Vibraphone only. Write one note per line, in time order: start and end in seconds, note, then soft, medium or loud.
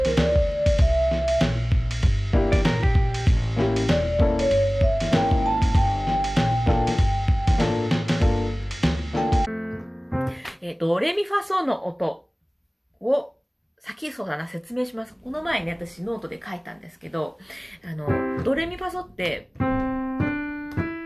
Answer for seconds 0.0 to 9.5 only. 0.07 0.19 A#4 medium
0.19 0.76 D5 medium
0.82 1.39 E5 loud
3.90 4.40 D5 medium
4.40 4.80 C#5 medium
4.83 5.11 E5 medium
5.14 5.45 G5 medium
5.46 5.76 A5 loud
5.76 7.57 G5 medium
9.17 9.45 G5 loud